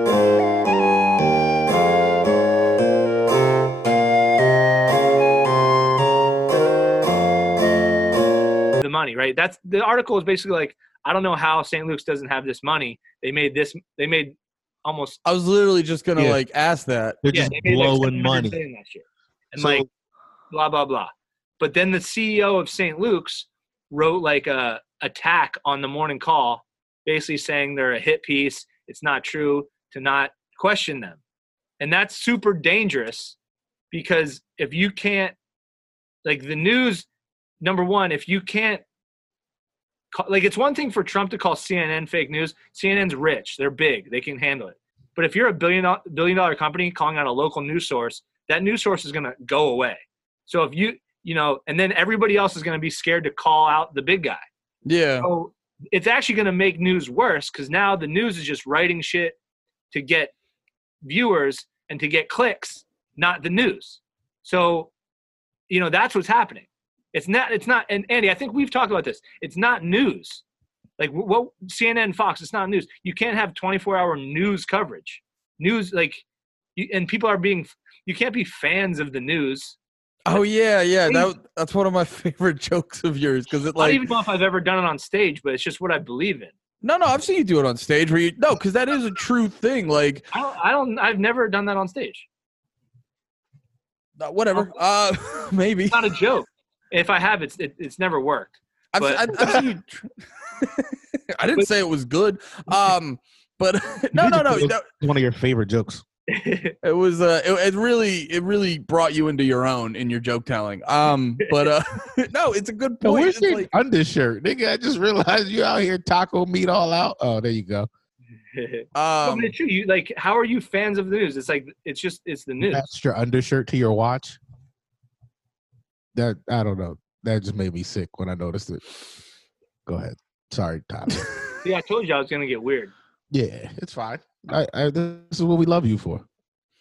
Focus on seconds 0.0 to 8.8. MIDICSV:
0, 0, Header, 1, 4, 480
1, 0, Start_track
1, 0, Key_signature, -4, "minor"
1, 0, Tempo, 532860
1, 112, Time_signature, 3, 2, 24, 8
1, 2992, Key_signature, -5, "minor"
1, 5872, Tempo, 550964
1, 7875, End_track
2, 0, Start_track
2, 0, Title_t, "Recorder"
2, 0, Program_c, 0, 74
2, 0, Note_on_c, 0, 70, 85
2, 113, Note_on_c, 0, 72, 96
2, 126, Note_off_c, 0, 70, 0
2, 356, Note_on_c, 0, 78, 83
2, 370, Note_off_c, 0, 72, 0
2, 391, Note_on_c, 0, 77, 90
2, 400, Note_off_c, 0, 78, 0
2, 585, Note_off_c, 0, 77, 0
2, 590, Note_on_c, 0, 80, 100
2, 658, Note_on_c, 0, 82, 81
2, 672, Note_off_c, 0, 80, 0
2, 716, Note_on_c, 0, 80, 107
2, 729, Note_off_c, 0, 82, 0
2, 1066, Note_on_c, 0, 79, 109
2, 1080, Note_off_c, 0, 80, 0
2, 1543, Note_off_c, 0, 79, 0
2, 1549, Note_on_c, 0, 77, 109
2, 2020, Note_off_c, 0, 77, 0
2, 2027, Note_on_c, 0, 73, 113
2, 2508, Note_on_c, 0, 72, 96
2, 2522, Note_off_c, 0, 73, 0
2, 2752, Note_on_c, 0, 70, 97
2, 2766, Note_off_c, 0, 72, 0
2, 2979, Note_off_c, 0, 70, 0
2, 2984, Note_on_c, 0, 69, 105
2, 3293, Note_off_c, 0, 69, 0
2, 3469, Note_on_c, 0, 77, 115
2, 3952, Note_on_c, 0, 75, 113
2, 3965, Note_off_c, 0, 77, 0
2, 4433, Note_on_c, 0, 77, 104
2, 4447, Note_off_c, 0, 75, 0
2, 4673, Note_off_c, 0, 77, 0
2, 4677, Note_on_c, 0, 80, 102
2, 4914, Note_on_c, 0, 84, 113
2, 4928, Note_off_c, 0, 80, 0
2, 5392, Note_on_c, 0, 82, 97
2, 5406, Note_off_c, 0, 84, 0
2, 5656, Note_off_c, 0, 82, 0
2, 5872, Note_on_c, 0, 72, 98
2, 5924, Note_off_c, 0, 72, 0
2, 5935, Note_on_c, 0, 70, 88
2, 5995, Note_on_c, 0, 72, 98
2, 6009, Note_off_c, 0, 70, 0
2, 6336, Note_off_c, 0, 72, 0
2, 6342, Note_on_c, 0, 77, 89
2, 6810, Note_off_c, 0, 77, 0
2, 6822, Note_on_c, 0, 75, 96
2, 7308, Note_on_c, 0, 73, 91
2, 7321, Note_off_c, 0, 75, 0
2, 7875, Note_off_c, 0, 73, 0
2, 7875, End_track
3, 0, Start_track
3, 0, Title_t, "Harpsichord"
3, 0, Program_c, 1, 6
3, 53, Note_on_c, 1, 56, 61
3, 69, Note_on_c, 1, 60, 54
3, 81, Note_on_c, 1, 65, 52
3, 109, Note_on_c, 1, 44, 57
3, 546, Note_off_c, 1, 56, 0
3, 553, Note_off_c, 1, 44, 0
3, 554, Note_off_c, 1, 60, 0
3, 589, Note_on_c, 1, 43, 62
3, 1036, Note_off_c, 1, 43, 0
3, 1070, Note_on_c, 1, 39, 62
3, 1504, Note_off_c, 1, 65, 0
3, 1509, Note_on_c, 1, 56, 60
3, 1518, Note_off_c, 1, 39, 0
3, 1523, Note_on_c, 1, 60, 57
3, 1536, Note_on_c, 1, 65, 58
3, 1548, Note_on_c, 1, 41, 60
3, 1993, Note_off_c, 1, 41, 0
3, 2028, Note_on_c, 1, 44, 67
3, 2460, Note_off_c, 1, 56, 0
3, 2467, Note_off_c, 1, 60, 0
3, 2474, Note_off_c, 1, 44, 0
3, 2510, Note_on_c, 1, 46, 64
3, 2946, Note_off_c, 1, 65, 0
3, 2951, Note_on_c, 1, 60, 57
3, 2954, Note_off_c, 1, 46, 0
3, 2965, Note_on_c, 1, 63, 62
3, 2980, Note_on_c, 1, 65, 61
3, 2992, Note_on_c, 1, 48, 70
3, 3272, Note_off_c, 1, 48, 0
3, 3467, Note_on_c, 1, 46, 70
3, 3915, Note_off_c, 1, 46, 0
3, 3948, Note_on_c, 1, 48, 62
3, 4378, Note_off_c, 1, 60, 0
3, 4385, Note_off_c, 1, 63, 0
3, 4392, Note_off_c, 1, 65, 0
3, 4394, Note_on_c, 1, 58, 59
3, 4395, Note_off_c, 1, 48, 0
3, 4410, Note_on_c, 1, 61, 62
3, 4422, Note_on_c, 1, 65, 61
3, 4436, Note_on_c, 1, 49, 67
3, 4878, Note_off_c, 1, 49, 0
3, 4909, Note_on_c, 1, 48, 66
3, 5354, Note_off_c, 1, 48, 0
3, 5386, Note_on_c, 1, 49, 67
3, 5818, Note_off_c, 1, 58, 0
3, 5826, Note_off_c, 1, 61, 0
3, 5832, Note_off_c, 1, 65, 0
3, 5835, Note_off_c, 1, 49, 0
3, 5845, Note_on_c, 1, 60, 56
3, 5858, Note_on_c, 1, 66, 60
3, 5872, Note_on_c, 1, 51, 65
3, 6307, Note_off_c, 1, 51, 0
3, 6313, Note_on_c, 1, 58, 53
3, 6315, Note_off_c, 1, 60, 0
3, 6321, Note_off_c, 1, 66, 0
3, 6326, Note_on_c, 1, 61, 55
3, 6337, Note_on_c, 1, 65, 57
3, 6353, Note_on_c, 1, 41, 61
3, 6788, Note_on_c, 1, 57, 51
3, 6791, Note_off_c, 1, 41, 0
3, 6791, Note_off_c, 1, 58, 0
3, 6798, Note_off_c, 1, 61, 0
3, 6803, Note_off_c, 1, 65, 0
3, 6803, Note_on_c, 1, 60, 50
3, 6814, Note_on_c, 1, 65, 51
3, 6826, Note_on_c, 1, 41, 56
3, 7272, Note_on_c, 1, 58, 48
3, 7273, Note_off_c, 1, 41, 0
3, 7274, Note_off_c, 1, 57, 0
3, 7281, Note_off_c, 1, 60, 0
3, 7285, Note_on_c, 1, 61, 52
3, 7287, Note_off_c, 1, 65, 0
3, 7298, Note_on_c, 1, 65, 49
3, 7308, Note_on_c, 1, 46, 55
3, 7759, Note_off_c, 1, 46, 0
3, 7799, Note_on_c, 1, 48, 55
3, 7875, Note_off_c, 1, 48, 0
3, 7875, Note_off_c, 1, 58, 0
3, 7875, Note_off_c, 1, 61, 0
3, 7875, Note_off_c, 1, 65, 0
3, 7875, End_track
4, 0, Start_track
4, 0, Title_t, "Bassoon"
4, 0, Program_c, 2, 70
4, 0, Note_on_c, 2, 46, 64
4, 102, Note_off_c, 2, 46, 0
4, 108, Note_on_c, 2, 44, 80
4, 588, Note_on_c, 2, 43, 77
4, 601, Note_off_c, 2, 44, 0
4, 1072, Note_on_c, 2, 39, 70
4, 1085, Note_off_c, 2, 43, 0
4, 1550, Note_off_c, 2, 39, 0
4, 1555, Note_on_c, 2, 41, 87
4, 2030, Note_on_c, 2, 44, 79
4, 2043, Note_off_c, 2, 41, 0
4, 2508, Note_off_c, 2, 44, 0
4, 2513, Note_on_c, 2, 46, 78
4, 2984, Note_on_c, 2, 48, 91
4, 2997, Note_off_c, 2, 46, 0
4, 3299, Note_off_c, 2, 48, 0
4, 3466, Note_on_c, 2, 46, 80
4, 3916, Note_off_c, 2, 46, 0
4, 3955, Note_on_c, 2, 48, 76
4, 4425, Note_off_c, 2, 48, 0
4, 4429, Note_on_c, 2, 49, 86
4, 4901, Note_off_c, 2, 49, 0
4, 4912, Note_on_c, 2, 48, 80
4, 5382, Note_off_c, 2, 48, 0
4, 5389, Note_on_c, 2, 49, 79
4, 5863, Note_off_c, 2, 49, 0
4, 5873, Note_on_c, 2, 51, 83
4, 6333, Note_off_c, 2, 51, 0
4, 6342, Note_on_c, 2, 41, 71
4, 6811, Note_off_c, 2, 41, 0
4, 6822, Note_on_c, 2, 41, 66
4, 7296, Note_off_c, 2, 41, 0
4, 7306, Note_on_c, 2, 46, 73
4, 7783, Note_off_c, 2, 46, 0
4, 7793, Note_on_c, 2, 48, 62
4, 7875, Note_off_c, 2, 48, 0
4, 7875, End_track
0, 0, End_of_file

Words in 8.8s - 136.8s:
the money, right? That's the article is basically like I don't know how St. Luke's doesn't have this money. They made this they made almost I was literally just gonna Yeah. like ask that. They're yeah, just they made like blowing money. million last year. And So- like blah blah blah. But then the CEO of St. Luke's wrote like a attack on the morning call, basically saying they're a hit piece. It's not true to not question them. And that's super dangerous because if you can't like the news number one, if you can't ca- like it's one thing for Trump to call CNN fake news. CNN's rich, they're big, they can handle it. But if you're a billion billion dollar company calling out a local news source, that news source is going to go away. So if you you know, and then everybody else is going to be scared to call out the big guy. Yeah. So it's actually going to make news worse because now the news is just writing shit to get viewers and to get clicks, not the news. So, you know, that's what's happening. It's not. It's not. And Andy, I think we've talked about this. It's not news. Like what CNN, Fox. It's not news. You can't have 24-hour news coverage. News like, you, and people are being. You can't be fans of the news. Oh yeah, yeah. That that's one of my favorite jokes of yours because it like. I don't even know if I've ever done it on stage, but it's just what I believe in. no no I've seen you do it on stage where you no because that is a true thing like I don't. I don't. I've never done that on stage. uh, whatever uh maybe It's not a joke. If I have, it's it, it's never worked. I've, but- I've, I've seen you. tr- I didn't But- say it was good um but no no no, no one of your favorite jokes. it was uh it, it really it really brought you into your own in your joke telling um but uh no it's a good Yo, point where's It's your like, undershirt, nigga? I just realized you out here taco meat all out. Oh, there you go. No, um but it's true. You like, how are you fans of the news? It's like it's just it's the news. Matched your undershirt to your watch. That I don't know. That just made me sick when I noticed it. Go ahead. Sorry, Tyler. Yeah, I told you I was gonna get weird. yeah, it's fine. I, I, this is what we love you for.